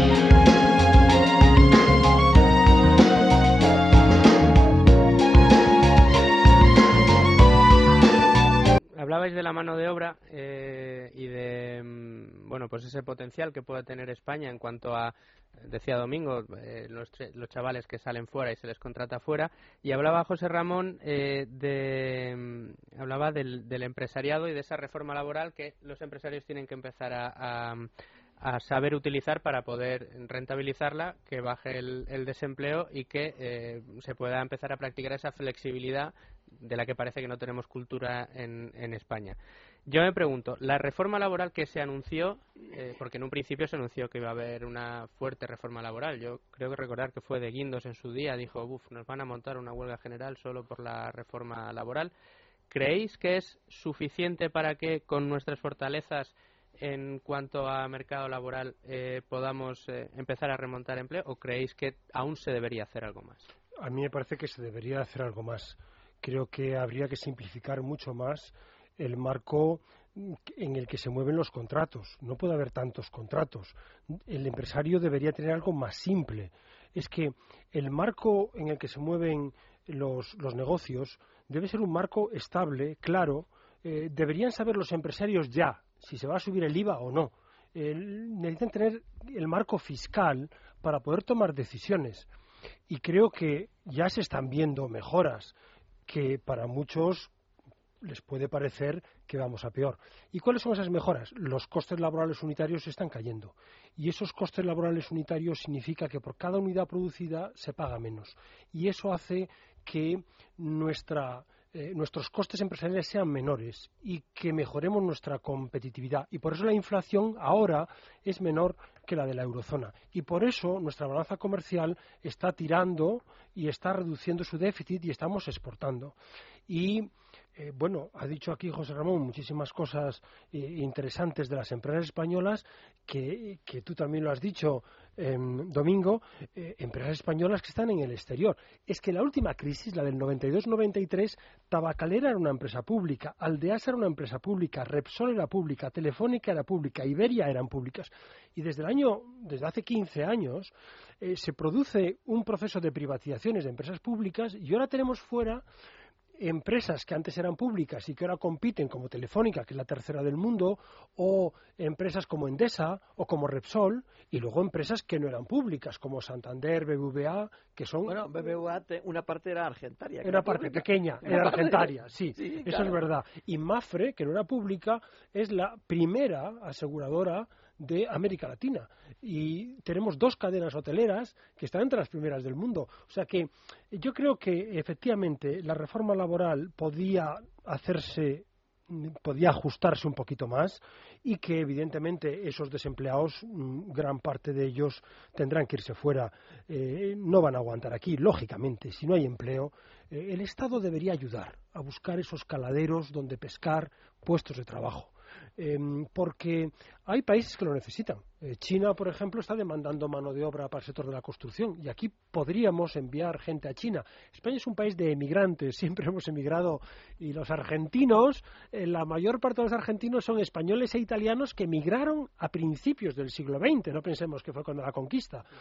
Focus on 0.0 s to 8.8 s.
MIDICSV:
0, 0, Header, 1, 9, 480
1, 0, Start_track
1, 0, Key_signature, -5, "major"
1, 0, Tempo, 630252
1, 1792, Time_signature, 4, 2, 24, 8
1, 6691, End_track
2, 0, Start_track
2, 0, Title_t, "Violin section"
2, 0, Program_c, 0, 48
2, 74, Note_on_c, 0, 82, 64
2, 120, Note_off_c, 0, 82, 0
2, 124, Note_on_c, 0, 80, 97
2, 838, Note_off_c, 0, 80, 0
2, 843, Note_on_c, 0, 82, 95
2, 1197, Note_off_c, 0, 82, 0
2, 1199, Note_on_c, 0, 84, 94
2, 1676, Note_off_c, 0, 84, 0
2, 1676, Note_on_c, 0, 85, 90
2, 1794, Note_off_c, 0, 85, 0
2, 1801, Note_on_c, 0, 82, 97
2, 2246, Note_off_c, 0, 82, 0
2, 2281, Note_on_c, 0, 78, 99
2, 2756, Note_off_c, 0, 78, 0
2, 2765, Note_on_c, 0, 77, 81
2, 3479, Note_off_c, 0, 77, 0
2, 3968, Note_on_c, 0, 80, 87
2, 4596, Note_off_c, 0, 80, 0
2, 4637, Note_on_c, 0, 84, 75
2, 4681, Note_off_c, 0, 84, 0
2, 4690, Note_on_c, 0, 82, 103
2, 5040, Note_off_c, 0, 82, 0
2, 5050, Note_on_c, 0, 84, 96
2, 5520, Note_off_c, 0, 84, 0
2, 5522, Note_on_c, 0, 85, 90
2, 5636, Note_off_c, 0, 85, 0
2, 5638, Note_on_c, 0, 83, 107
2, 6114, Note_off_c, 0, 83, 0
2, 6125, Note_on_c, 0, 81, 106
2, 6567, Note_off_c, 0, 81, 0
2, 6610, Note_on_c, 0, 79, 85
2, 6691, Note_off_c, 0, 79, 0
2, 6691, End_track
3, 0, Start_track
3, 0, Title_t, "String section"
3, 0, Program_c, 1, 48
3, 0, Note_on_c, 1, 61, 76
3, 0, Note_on_c, 1, 72, 84
3, 0, Note_on_c, 1, 77, 99
3, 1761, Note_off_c, 1, 61, 0
3, 1761, Note_off_c, 1, 72, 0
3, 1763, Note_off_c, 1, 77, 0
3, 1792, Note_on_c, 1, 78, 88
3, 1793, Note_on_c, 1, 63, 88
3, 1794, Note_on_c, 1, 72, 86
3, 2733, Note_off_c, 1, 63, 0
3, 2733, Note_off_c, 1, 78, 0
3, 2734, Note_off_c, 1, 72, 0
3, 2750, Note_on_c, 1, 80, 76
3, 2753, Note_on_c, 1, 63, 70
3, 2753, Note_on_c, 1, 73, 75
3, 3692, Note_off_c, 1, 80, 0
3, 3693, Note_off_c, 1, 63, 0
3, 3693, Note_off_c, 1, 73, 0
3, 3716, Note_on_c, 1, 73, 82
3, 3717, Note_on_c, 1, 82, 99
3, 3718, Note_on_c, 1, 65, 86
3, 5602, Note_off_c, 1, 73, 0
3, 5603, Note_off_c, 1, 65, 0
3, 5603, Note_off_c, 1, 82, 0
3, 5631, Note_on_c, 1, 71, 86
3, 5634, Note_on_c, 1, 86, 89
3, 5635, Note_on_c, 1, 81, 80
3, 6570, Note_off_c, 1, 71, 0
3, 6572, Note_off_c, 1, 81, 0
3, 6572, Note_off_c, 1, 86, 0
3, 6583, Note_on_c, 1, 79, 73
3, 6584, Note_on_c, 1, 68, 77
3, 6585, Note_on_c, 1, 84, 75
3, 6691, Note_off_c, 1, 68, 0
3, 6691, Note_off_c, 1, 79, 0
3, 6691, Note_off_c, 1, 84, 0
3, 6691, End_track
4, 0, Start_track
4, 0, Title_t, "Clean electric guitar"
4, 0, Program_c, 2, 27
4, 228, Note_on_c, 2, 70, 46
4, 233, Note_on_c, 2, 65, 49
4, 235, Note_on_c, 2, 60, 43
4, 237, Note_on_c, 2, 56, 42
4, 339, Note_off_c, 2, 56, 0
4, 342, Note_off_c, 2, 60, 0
4, 344, Note_off_c, 2, 65, 0
4, 349, Note_off_c, 2, 70, 0
4, 590, Note_on_c, 2, 56, 47
4, 595, Note_on_c, 2, 60, 56
4, 599, Note_on_c, 2, 65, 57
4, 600, Note_on_c, 2, 68, 53
4, 702, Note_off_c, 2, 68, 0
4, 705, Note_off_c, 2, 65, 0
4, 708, Note_off_c, 2, 60, 0
4, 710, Note_off_c, 2, 56, 0
4, 826, Note_on_c, 2, 56, 79
4, 829, Note_on_c, 2, 60, 92
4, 832, Note_on_c, 2, 65, 92
4, 834, Note_on_c, 2, 68, 83
4, 943, Note_off_c, 2, 68, 0
4, 947, Note_off_c, 2, 65, 0
4, 949, Note_off_c, 2, 60, 0
4, 981, Note_off_c, 2, 56, 0
4, 1070, Note_on_c, 2, 56, 57
4, 1074, Note_on_c, 2, 60, 54
4, 1077, Note_on_c, 2, 65, 63
4, 1078, Note_on_c, 2, 68, 63
4, 1182, Note_off_c, 2, 68, 0
4, 1183, Note_off_c, 2, 65, 0
4, 1188, Note_off_c, 2, 60, 0
4, 1190, Note_off_c, 2, 56, 0
4, 1307, Note_on_c, 2, 56, 74
4, 1310, Note_on_c, 2, 60, 75
4, 1313, Note_on_c, 2, 65, 84
4, 1315, Note_on_c, 2, 68, 84
4, 1421, Note_off_c, 2, 68, 0
4, 1428, Note_off_c, 2, 65, 0
4, 1429, Note_off_c, 2, 60, 0
4, 1461, Note_off_c, 2, 56, 0
4, 1551, Note_on_c, 2, 56, 56
4, 1554, Note_on_c, 2, 60, 55
4, 1557, Note_on_c, 2, 65, 58
4, 1558, Note_on_c, 2, 68, 58
4, 1666, Note_off_c, 2, 68, 0
4, 1668, Note_off_c, 2, 65, 0
4, 1670, Note_off_c, 2, 56, 0
4, 1672, Note_off_c, 2, 60, 0
4, 1795, Note_on_c, 2, 54, 68
4, 1797, Note_on_c, 2, 60, 67
4, 1803, Note_on_c, 2, 63, 75
4, 1804, Note_on_c, 2, 70, 77
4, 1946, Note_off_c, 2, 54, 0
4, 1946, Note_off_c, 2, 60, 0
4, 1949, Note_off_c, 2, 63, 0
4, 1950, Note_off_c, 2, 70, 0
4, 2158, Note_on_c, 2, 72, 53
4, 2159, Note_on_c, 2, 63, 52
4, 2162, Note_on_c, 2, 60, 52
4, 2166, Note_on_c, 2, 54, 42
4, 2269, Note_off_c, 2, 54, 0
4, 2273, Note_off_c, 2, 60, 0
4, 2274, Note_off_c, 2, 63, 0
4, 2274, Note_off_c, 2, 72, 0
4, 2516, Note_on_c, 2, 54, 57
4, 2520, Note_on_c, 2, 60, 59
4, 2521, Note_on_c, 2, 63, 56
4, 2525, Note_on_c, 2, 70, 60
4, 2628, Note_off_c, 2, 70, 0
4, 2629, Note_off_c, 2, 63, 0
4, 2633, Note_off_c, 2, 54, 0
4, 2633, Note_off_c, 2, 60, 0
4, 2754, Note_on_c, 2, 53, 80
4, 2759, Note_on_c, 2, 57, 78
4, 2762, Note_on_c, 2, 63, 93
4, 2765, Note_on_c, 2, 68, 77
4, 2870, Note_off_c, 2, 68, 0
4, 2872, Note_off_c, 2, 63, 0
4, 2874, Note_off_c, 2, 57, 0
4, 2905, Note_off_c, 2, 53, 0
4, 2999, Note_on_c, 2, 53, 52
4, 3002, Note_on_c, 2, 57, 57
4, 3003, Note_on_c, 2, 63, 62
4, 3006, Note_on_c, 2, 68, 61
4, 3108, Note_off_c, 2, 68, 0
4, 3111, Note_off_c, 2, 63, 0
4, 3114, Note_off_c, 2, 53, 0
4, 3115, Note_off_c, 2, 57, 0
4, 3235, Note_on_c, 2, 53, 71
4, 3237, Note_on_c, 2, 57, 83
4, 3240, Note_on_c, 2, 63, 80
4, 3242, Note_on_c, 2, 68, 80
4, 3345, Note_off_c, 2, 68, 0
4, 3349, Note_off_c, 2, 63, 0
4, 3351, Note_off_c, 2, 57, 0
4, 3385, Note_off_c, 2, 53, 0
4, 3472, Note_on_c, 2, 53, 57
4, 3477, Note_on_c, 2, 57, 55
4, 3479, Note_on_c, 2, 63, 59
4, 3480, Note_on_c, 2, 68, 56
4, 3583, Note_off_c, 2, 68, 0
4, 3589, Note_off_c, 2, 57, 0
4, 3589, Note_off_c, 2, 63, 0
4, 3591, Note_off_c, 2, 53, 0
4, 3709, Note_on_c, 2, 56, 70
4, 3713, Note_on_c, 2, 61, 76
4, 3716, Note_on_c, 2, 65, 71
4, 3719, Note_on_c, 2, 70, 79
4, 3862, Note_off_c, 2, 56, 0
4, 3864, Note_off_c, 2, 61, 0
4, 3865, Note_off_c, 2, 65, 0
4, 3867, Note_off_c, 2, 70, 0
4, 4065, Note_on_c, 2, 72, 58
4, 4070, Note_on_c, 2, 65, 47
4, 4073, Note_on_c, 2, 61, 52
4, 4074, Note_on_c, 2, 56, 41
4, 4181, Note_off_c, 2, 56, 0
4, 4183, Note_off_c, 2, 61, 0
4, 4184, Note_off_c, 2, 65, 0
4, 4187, Note_off_c, 2, 72, 0
4, 4425, Note_on_c, 2, 56, 52
4, 4430, Note_on_c, 2, 61, 56
4, 4433, Note_on_c, 2, 65, 58
4, 4436, Note_on_c, 2, 70, 63
4, 4540, Note_off_c, 2, 70, 0
4, 4544, Note_off_c, 2, 65, 0
4, 4545, Note_off_c, 2, 61, 0
4, 4547, Note_off_c, 2, 56, 0
4, 4671, Note_on_c, 2, 56, 73
4, 4675, Note_on_c, 2, 61, 75
4, 4677, Note_on_c, 2, 65, 83
4, 4680, Note_on_c, 2, 70, 92
4, 4783, Note_off_c, 2, 70, 0
4, 4785, Note_off_c, 2, 65, 0
4, 4791, Note_off_c, 2, 61, 0
4, 4823, Note_off_c, 2, 56, 0
4, 4908, Note_on_c, 2, 56, 57
4, 4910, Note_on_c, 2, 61, 58
4, 4914, Note_on_c, 2, 65, 63
4, 4918, Note_on_c, 2, 70, 59
4, 5014, Note_off_c, 2, 70, 0
4, 5018, Note_off_c, 2, 65, 0
4, 5020, Note_off_c, 2, 61, 0
4, 5028, Note_off_c, 2, 56, 0
4, 5143, Note_on_c, 2, 56, 66
4, 5147, Note_on_c, 2, 61, 72
4, 5151, Note_on_c, 2, 65, 77
4, 5153, Note_on_c, 2, 70, 74
4, 5260, Note_off_c, 2, 70, 0
4, 5264, Note_off_c, 2, 65, 0
4, 5265, Note_off_c, 2, 61, 0
4, 5299, Note_off_c, 2, 56, 0
4, 5390, Note_on_c, 2, 56, 55
4, 5393, Note_on_c, 2, 61, 62
4, 5397, Note_on_c, 2, 65, 57
4, 5397, Note_on_c, 2, 70, 68
4, 5500, Note_off_c, 2, 70, 0
4, 5505, Note_off_c, 2, 65, 0
4, 5507, Note_off_c, 2, 61, 0
4, 5509, Note_off_c, 2, 56, 0
4, 5629, Note_on_c, 2, 57, 71
4, 5631, Note_on_c, 2, 62, 72
4, 5636, Note_on_c, 2, 66, 73
4, 5638, Note_on_c, 2, 71, 77
4, 5781, Note_off_c, 2, 57, 0
4, 5782, Note_off_c, 2, 62, 0
4, 5785, Note_off_c, 2, 66, 0
4, 5785, Note_off_c, 2, 71, 0
4, 5990, Note_on_c, 2, 73, 52
4, 5993, Note_on_c, 2, 66, 46
4, 5999, Note_on_c, 2, 62, 49
4, 6000, Note_on_c, 2, 57, 42
4, 6104, Note_off_c, 2, 57, 0
4, 6108, Note_off_c, 2, 62, 0
4, 6109, Note_off_c, 2, 73, 0
4, 6110, Note_off_c, 2, 66, 0
4, 6349, Note_on_c, 2, 57, 49
4, 6353, Note_on_c, 2, 62, 60
4, 6354, Note_on_c, 2, 66, 63
4, 6358, Note_on_c, 2, 71, 70
4, 6463, Note_off_c, 2, 71, 0
4, 6466, Note_off_c, 2, 66, 0
4, 6468, Note_off_c, 2, 57, 0
4, 6470, Note_off_c, 2, 62, 0
4, 6589, Note_on_c, 2, 56, 89
4, 6594, Note_on_c, 2, 62, 76
4, 6595, Note_on_c, 2, 67, 93
4, 6598, Note_on_c, 2, 72, 89
4, 6691, Note_off_c, 2, 56, 0
4, 6691, Note_off_c, 2, 62, 0
4, 6691, Note_off_c, 2, 67, 0
4, 6691, Note_off_c, 2, 72, 0
4, 6691, End_track
5, 0, Start_track
5, 0, Title_t, "Tine electric piano"
5, 0, Program_c, 3, 4
5, 0, Note_on_c, 3, 53, 89
5, 0, Note_on_c, 3, 60, 79
5, 0, Note_on_c, 3, 61, 82
5, 0, Note_on_c, 3, 68, 93
5, 14, Control_c, 3, 64, 127
5, 79, Note_off_c, 3, 53, 0
5, 81, Note_off_c, 3, 60, 0
5, 83, Note_off_c, 3, 61, 0
5, 87, Note_off_c, 3, 68, 0
5, 118, Note_on_c, 3, 52, 47
5, 122, Note_on_c, 3, 60, 60
5, 126, Note_on_c, 3, 61, 59
5, 131, Note_on_c, 3, 70, 74
5, 165, Note_off_c, 3, 52, 0
5, 168, Note_on_c, 3, 53, 65
5, 943, Note_off_c, 3, 60, 0
5, 945, Note_off_c, 3, 61, 0
5, 948, Note_off_c, 3, 70, 0
5, 966, Note_off_c, 3, 53, 0
5, 1073, Note_on_c, 3, 53, 69
5, 1082, Note_on_c, 3, 60, 66
5, 1085, Note_on_c, 3, 61, 62
5, 1088, Note_on_c, 3, 68, 78
5, 1692, Note_off_c, 3, 53, 0
5, 1697, Note_off_c, 3, 60, 0
5, 1698, Note_off_c, 3, 61, 0
5, 1700, Note_off_c, 3, 68, 0
5, 1790, Note_on_c, 3, 54, 78
5, 1794, Note_on_c, 3, 60, 75
5, 1800, Note_on_c, 3, 63, 70
5, 1801, Control_c, 3, 64, 0
5, 1803, Note_on_c, 3, 70, 81
5, 1935, Control_c, 3, 64, 127
5, 1997, Note_off_c, 3, 54, 0
5, 2000, Note_off_c, 3, 60, 0
5, 2002, Note_off_c, 3, 63, 0
5, 2004, Note_off_c, 3, 70, 0
5, 2030, Note_on_c, 3, 54, 69
5, 2034, Note_on_c, 3, 60, 57
5, 2041, Note_on_c, 3, 63, 62
5, 2044, Note_on_c, 3, 70, 76
5, 2747, Note_on_c, 3, 53, 74
5, 2748, Note_off_c, 3, 63, 0
5, 2751, Note_off_c, 3, 54, 0
5, 2752, Note_on_c, 3, 61, 63
5, 2753, Note_off_c, 3, 60, 0
5, 2757, Note_on_c, 3, 63, 70
5, 2758, Note_off_c, 3, 70, 0
5, 2762, Control_c, 3, 64, 0
5, 2765, Note_on_c, 3, 69, 72
5, 2909, Control_c, 3, 64, 127
5, 2956, Note_off_c, 3, 53, 0
5, 2959, Note_off_c, 3, 61, 0
5, 2961, Note_off_c, 3, 63, 0
5, 2965, Note_off_c, 3, 69, 0
5, 2985, Note_on_c, 3, 53, 70
5, 2988, Note_on_c, 3, 61, 65
5, 2993, Note_on_c, 3, 63, 65
5, 2997, Note_on_c, 3, 69, 78
5, 3608, Note_off_c, 3, 53, 0
5, 3609, Note_off_c, 3, 61, 0
5, 3612, Note_off_c, 3, 63, 0
5, 3614, Note_off_c, 3, 69, 0
5, 3702, Note_on_c, 3, 56, 91
5, 3704, Note_on_c, 3, 61, 89
5, 3709, Note_on_c, 3, 65, 87
5, 3715, Note_on_c, 3, 70, 95
5, 3721, Control_c, 3, 64, 0
5, 3862, Control_c, 3, 64, 127
5, 3913, Note_off_c, 3, 56, 0
5, 3914, Note_off_c, 3, 61, 0
5, 3917, Note_off_c, 3, 65, 0
5, 3920, Note_off_c, 3, 70, 0
5, 3943, Note_on_c, 3, 56, 63
5, 3945, Note_on_c, 3, 61, 66
5, 3951, Note_on_c, 3, 65, 68
5, 3956, Note_on_c, 3, 72, 70
5, 4773, Note_off_c, 3, 56, 0
5, 4774, Note_off_c, 3, 61, 0
5, 4777, Note_off_c, 3, 65, 0
5, 4779, Note_off_c, 3, 72, 0
5, 4904, Note_on_c, 3, 56, 70
5, 4911, Note_on_c, 3, 61, 69
5, 4915, Note_on_c, 3, 65, 60
5, 4921, Note_on_c, 3, 72, 66
5, 4965, Note_off_c, 3, 72, 0
5, 4966, Note_on_c, 3, 73, 78
5, 5526, Note_off_c, 3, 56, 0
5, 5530, Note_off_c, 3, 61, 0
5, 5532, Note_off_c, 3, 65, 0
5, 5558, Note_off_c, 3, 73, 0
5, 5622, Note_on_c, 3, 57, 78
5, 5629, Note_on_c, 3, 62, 64
5, 5635, Note_on_c, 3, 66, 70
5, 5638, Note_on_c, 3, 71, 82
5, 5641, Control_c, 3, 64, 0
5, 5790, Control_c, 3, 64, 127
5, 5833, Note_off_c, 3, 57, 0
5, 5836, Note_off_c, 3, 62, 0
5, 5839, Note_off_c, 3, 66, 0
5, 5840, Note_off_c, 3, 71, 0
5, 5864, Note_on_c, 3, 57, 69
5, 5871, Note_on_c, 3, 62, 62
5, 5875, Note_on_c, 3, 66, 64
5, 5880, Note_on_c, 3, 71, 74
5, 6580, Note_off_c, 3, 62, 0
5, 6586, Note_off_c, 3, 57, 0
5, 6587, Note_on_c, 3, 56, 72
5, 6589, Note_on_c, 3, 62, 66
5, 6592, Note_off_c, 3, 66, 0
5, 6594, Note_off_c, 3, 71, 0
5, 6595, Note_on_c, 3, 67, 61
5, 6598, Note_on_c, 3, 72, 71
5, 6601, Control_c, 3, 64, 0
5, 6691, Note_off_c, 3, 56, 0
5, 6691, Note_off_c, 3, 62, 0
5, 6691, Note_off_c, 3, 67, 0
5, 6691, Note_off_c, 3, 72, 0
5, 6691, End_track
6, 0, Start_track
6, 0, Title_t, "Fingered electric bass"
6, 0, Program_c, 4, 33
6, 0, Note_on_c, 4, 37, 86
6, 83, Note_off_c, 4, 37, 0
6, 235, Note_on_c, 4, 39, 86
6, 339, Note_off_c, 4, 39, 0
6, 599, Note_on_c, 4, 41, 75
6, 911, Note_off_c, 4, 41, 0
6, 1074, Note_on_c, 4, 37, 86
6, 1178, Note_off_c, 4, 37, 0
6, 1198, Note_on_c, 4, 49, 87
6, 1301, Note_off_c, 4, 49, 0
6, 1431, Note_on_c, 4, 37, 81
6, 1537, Note_off_c, 4, 37, 0
6, 1559, Note_on_c, 4, 37, 82
6, 1791, Note_off_c, 4, 37, 0
6, 1791, Note_on_c, 4, 36, 93
6, 2002, Note_off_c, 4, 36, 0
6, 2162, Note_on_c, 4, 39, 86
6, 2263, Note_off_c, 4, 39, 0
6, 2522, Note_on_c, 4, 36, 81
6, 2758, Note_off_c, 4, 36, 0
6, 2758, Note_on_c, 4, 29, 91
6, 2966, Note_off_c, 4, 29, 0
6, 2993, Note_on_c, 4, 33, 96
6, 3098, Note_off_c, 4, 33, 0
6, 3116, Note_on_c, 4, 41, 93
6, 3220, Note_off_c, 4, 41, 0
6, 3360, Note_on_c, 4, 39, 74
6, 3461, Note_off_c, 4, 39, 0
6, 3599, Note_on_c, 4, 29, 78
6, 3701, Note_off_c, 4, 29, 0
6, 3712, Note_on_c, 4, 34, 90
6, 3922, Note_off_c, 4, 34, 0
6, 4072, Note_on_c, 4, 36, 80
6, 4177, Note_off_c, 4, 36, 0
6, 4434, Note_on_c, 4, 37, 85
6, 4748, Note_off_c, 4, 37, 0
6, 4914, Note_on_c, 4, 34, 100
6, 5017, Note_off_c, 4, 34, 0
6, 5035, Note_on_c, 4, 46, 106
6, 5138, Note_off_c, 4, 46, 0
6, 5272, Note_on_c, 4, 34, 75
6, 5377, Note_off_c, 4, 34, 0
6, 5393, Note_on_c, 4, 30, 76
6, 5602, Note_off_c, 4, 30, 0
6, 5632, Note_on_c, 4, 35, 95
6, 5841, Note_off_c, 4, 35, 0
6, 5993, Note_on_c, 4, 38, 94
6, 6096, Note_off_c, 4, 38, 0
6, 6357, Note_on_c, 4, 35, 87
6, 6564, Note_off_c, 4, 35, 0
6, 6596, Note_on_c, 4, 34, 85
6, 6691, Note_off_c, 4, 34, 0
6, 6691, End_track
7, 0, Start_track
7, 0, Title_t, "Muted clean electric guitar strokes"
7, 111, Note_on_c, 9, 29, 34
7, 187, Note_off_c, 9, 29, 0
7, 712, Note_on_c, 9, 29, 33
7, 788, Note_off_c, 9, 29, 0
7, 1431, Note_on_c, 9, 29, 34
7, 1507, Note_off_c, 9, 29, 0
7, 2038, Note_on_c, 9, 29, 29
7, 2115, Note_off_c, 9, 29, 0
7, 2637, Note_on_c, 9, 29, 36
7, 2713, Note_off_c, 9, 29, 0
7, 2879, Note_on_c, 9, 29, 41
7, 2955, Note_off_c, 9, 29, 0
7, 3117, Note_on_c, 9, 29, 45
7, 3193, Note_off_c, 9, 29, 0
7, 3354, Note_on_c, 9, 29, 39
7, 3430, Note_off_c, 9, 29, 0
7, 3950, Note_on_c, 9, 29, 27
7, 4026, Note_off_c, 9, 29, 0
7, 4190, Note_on_c, 9, 29, 32
7, 4266, Note_off_c, 9, 29, 0
7, 4549, Note_on_c, 9, 29, 35
7, 4625, Note_off_c, 9, 29, 0
7, 4793, Note_on_c, 9, 29, 31
7, 4869, Note_off_c, 9, 29, 0
7, 5024, Note_on_c, 9, 29, 40
7, 5100, Note_off_c, 9, 29, 0
7, 5269, Note_on_c, 9, 29, 35
7, 5345, Note_off_c, 9, 29, 0
7, 5509, Note_on_c, 9, 29, 39
7, 5586, Note_off_c, 9, 29, 0
7, 5875, Note_on_c, 9, 29, 34
7, 5952, Note_off_c, 9, 29, 0
7, 6472, Note_on_c, 9, 29, 40
7, 6549, Note_off_c, 9, 29, 0
7, 6691, End_track
8, 0, Start_track
8, 0, Title_t, "Muted fingered electric bass strokes"
8, 480, Note_on_c, 9, 29, 45
8, 556, Note_off_c, 9, 29, 0
8, 2405, Note_on_c, 9, 29, 46
8, 2482, Note_off_c, 9, 29, 0
8, 3239, Note_on_c, 9, 29, 45
8, 3315, Note_off_c, 9, 29, 0
8, 4315, Note_on_c, 9, 29, 45
8, 4391, Note_off_c, 9, 29, 0
8, 6234, Note_on_c, 9, 29, 45
8, 6311, Note_off_c, 9, 29, 0
8, 6691, End_track
9, 0, Start_track
9, 0, Title_t, "Drums"
9, 112, Note_on_c, 9, 42, 49
9, 188, Note_off_c, 9, 42, 0
9, 233, Note_on_c, 9, 36, 92
9, 310, Note_off_c, 9, 36, 0
9, 347, Note_on_c, 9, 42, 93
9, 358, Note_on_c, 9, 38, 108
9, 423, Note_off_c, 9, 42, 0
9, 434, Note_off_c, 9, 38, 0
9, 602, Note_on_c, 9, 42, 67
9, 678, Note_off_c, 9, 42, 0
9, 708, Note_on_c, 9, 42, 44
9, 718, Note_on_c, 9, 36, 84
9, 784, Note_off_c, 9, 42, 0
9, 794, Note_off_c, 9, 36, 0
9, 831, Note_on_c, 9, 42, 82
9, 907, Note_off_c, 9, 42, 0
9, 960, Note_on_c, 9, 42, 46
9, 1036, Note_off_c, 9, 42, 0
9, 1074, Note_on_c, 9, 36, 94
9, 1084, Note_on_c, 9, 42, 76
9, 1151, Note_off_c, 9, 36, 0
9, 1160, Note_off_c, 9, 42, 0
9, 1196, Note_on_c, 9, 36, 91
9, 1272, Note_off_c, 9, 36, 0
9, 1309, Note_on_c, 9, 42, 80
9, 1319, Note_on_c, 9, 38, 96
9, 1385, Note_off_c, 9, 42, 0
9, 1396, Note_off_c, 9, 38, 0
9, 1548, Note_on_c, 9, 42, 86
9, 1624, Note_off_c, 9, 42, 0
9, 1787, Note_on_c, 9, 42, 74
9, 1792, Note_on_c, 9, 36, 106
9, 1863, Note_off_c, 9, 42, 0
9, 1868, Note_off_c, 9, 36, 0
9, 2029, Note_on_c, 9, 42, 52
9, 2030, Note_on_c, 9, 36, 80
9, 2105, Note_off_c, 9, 42, 0
9, 2106, Note_off_c, 9, 36, 0
9, 2266, Note_on_c, 9, 42, 92
9, 2277, Note_on_c, 9, 38, 98
9, 2342, Note_off_c, 9, 42, 0
9, 2353, Note_off_c, 9, 38, 0
9, 2514, Note_on_c, 9, 42, 68
9, 2590, Note_off_c, 9, 42, 0
9, 2621, Note_on_c, 9, 42, 44
9, 2697, Note_off_c, 9, 42, 0
9, 2748, Note_on_c, 9, 42, 77
9, 2824, Note_off_c, 9, 42, 0
9, 2992, Note_on_c, 9, 36, 97
9, 2995, Note_on_c, 9, 42, 78
9, 3068, Note_off_c, 9, 36, 0
9, 3071, Note_off_c, 9, 42, 0
9, 3121, Note_on_c, 9, 38, 37
9, 3197, Note_off_c, 9, 38, 0
9, 3227, Note_on_c, 9, 42, 83
9, 3237, Note_on_c, 9, 38, 104
9, 3303, Note_off_c, 9, 42, 0
9, 3314, Note_off_c, 9, 38, 0
9, 3470, Note_on_c, 9, 42, 80
9, 3472, Note_on_c, 9, 36, 91
9, 3547, Note_off_c, 9, 42, 0
9, 3548, Note_off_c, 9, 36, 0
9, 3709, Note_on_c, 9, 42, 74
9, 3712, Note_on_c, 9, 36, 104
9, 3786, Note_off_c, 9, 42, 0
9, 3788, Note_off_c, 9, 36, 0
9, 3950, Note_on_c, 9, 42, 57
9, 4026, Note_off_c, 9, 42, 0
9, 4073, Note_on_c, 9, 36, 96
9, 4149, Note_off_c, 9, 36, 0
9, 4187, Note_on_c, 9, 42, 96
9, 4198, Note_on_c, 9, 38, 106
9, 4263, Note_off_c, 9, 42, 0
9, 4274, Note_off_c, 9, 38, 0
9, 4436, Note_on_c, 9, 42, 77
9, 4512, Note_off_c, 9, 42, 0
9, 4541, Note_on_c, 9, 42, 44
9, 4555, Note_on_c, 9, 36, 94
9, 4617, Note_off_c, 9, 42, 0
9, 4631, Note_off_c, 9, 36, 0
9, 4673, Note_on_c, 9, 42, 73
9, 4749, Note_off_c, 9, 42, 0
9, 4913, Note_on_c, 9, 36, 90
9, 4921, Note_on_c, 9, 42, 69
9, 4989, Note_off_c, 9, 36, 0
9, 4997, Note_off_c, 9, 42, 0
9, 5035, Note_on_c, 9, 36, 87
9, 5111, Note_off_c, 9, 36, 0
9, 5145, Note_on_c, 9, 42, 82
9, 5156, Note_on_c, 9, 38, 105
9, 5222, Note_off_c, 9, 42, 0
9, 5232, Note_off_c, 9, 38, 0
9, 5384, Note_on_c, 9, 42, 78
9, 5392, Note_on_c, 9, 38, 34
9, 5461, Note_off_c, 9, 42, 0
9, 5469, Note_off_c, 9, 38, 0
9, 5625, Note_on_c, 9, 42, 76
9, 5629, Note_on_c, 9, 36, 109
9, 5701, Note_off_c, 9, 42, 0
9, 5705, Note_off_c, 9, 36, 0
9, 5866, Note_on_c, 9, 42, 58
9, 5867, Note_on_c, 9, 36, 70
9, 5943, Note_off_c, 9, 36, 0
9, 5943, Note_off_c, 9, 42, 0
9, 6104, Note_on_c, 9, 42, 92
9, 6115, Note_on_c, 9, 38, 101
9, 6180, Note_off_c, 9, 42, 0
9, 6191, Note_off_c, 9, 38, 0
9, 6358, Note_on_c, 9, 42, 78
9, 6434, Note_off_c, 9, 42, 0
9, 6590, Note_on_c, 9, 42, 80
9, 6666, Note_off_c, 9, 42, 0
9, 6691, End_track
0, 0, End_of_file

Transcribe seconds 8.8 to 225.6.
hablabais de la mano de obra eh, y de mm, bueno pues ese potencial que puede tener España en cuanto a decía Domingo eh, los, los, chavales que salen fuera y se les contrata fuera y hablaba José Ramón eh, de mm, hablaba del, del, empresariado y de esa reforma laboral que los empresarios tienen que empezar a, a saber utilizar para poder rentabilizarla, que baje el, desempleo y que eh, se pueda empezar a practicar esa flexibilidad de la que parece que no tenemos cultura en, en España. Yo me pregunto, la reforma laboral que se anunció, eh, porque en un principio se anunció que iba a haber una fuerte reforma laboral, yo creo que recordar que fue de Guindos en su día, dijo, uff, nos van a montar una huelga general solo por la reforma laboral. ¿Creéis que es suficiente para que con nuestras fortalezas en cuanto a mercado laboral eh, podamos eh, empezar a remontar empleo o creéis que aún se debería hacer algo más? A mí me parece que se debería hacer algo más. Creo que habría que simplificar mucho más el marco en el que se mueven los contratos. No puede haber tantos contratos. El empresario debería tener algo más simple. Es que el marco en el que se mueven los, los negocios debe ser un marco estable, claro. Eh, deberían saber los empresarios ya si se va a subir el IVA o no. necesitan tener el marco fiscal para poder tomar decisiones. Y creo que ya se están viendo mejoras que para muchos les puede parecer que vamos a peor. ¿Y cuáles son esas mejoras? Los costes laborales unitarios están cayendo. Y esos costes laborales unitarios significa que por cada unidad producida se paga menos. Y eso hace que nuestra eh, nuestros costes empresariales sean menores y que mejoremos nuestra competitividad. Y por eso la inflación ahora es menor que la de la eurozona. Y por eso nuestra balanza comercial está tirando y está reduciendo su déficit y estamos exportando. Y Eh, bueno, ha dicho aquí José Ramón muchísimas cosas eh, interesantes de las empresas españolas que, tú también lo has dicho, em, Domingo, eh, empresas españolas que están en el exterior. Es que la última crisis, la del 92-93, Tabacalera era una empresa pública, Aldeasa era una empresa pública, Repsol era pública, Telefónica era pública, Iberia eran públicas. Y desde el año, desde hace 15 años, se produce un proceso de privatizaciones de empresas públicas y ahora tenemos fuera empresas que antes eran públicas y que ahora compiten como Telefónica, que es la tercera del mundo, o empresas como Endesa o como Repsol, y luego empresas que no eran públicas, como Santander, BBVA, que son... Bueno, BBVA, una parte era argentaria. Era, parte pequeña, era argentaria, sí, eso es verdad. Y Mafre, que no era pública, es la primera aseguradora de América Latina. Y tenemos dos cadenas hoteleras que están entre las primeras del mundo. O sea que yo creo que efectivamente la reforma laboral podía hacerse podía ajustarse un poquito más y que evidentemente esos desempleados mm, gran parte de ellos tendrán que irse fuera eh, no van a aguantar aquí lógicamente si no hay empleo eh, el estado debería ayudar a buscar esos caladeros donde pescar puestos de trabajo Em, porque hay países que lo necesitan. Eh, China, por ejemplo, está demandando mano de obra para el sector de la construcción y aquí podríamos enviar gente a China. España es un país de emigrantes, siempre hemos emigrado y los argentinos, eh, la mayor parte de los argentinos son españoles e italianos que emigraron a principios del siglo XX, no pensemos que fue cuando la conquista.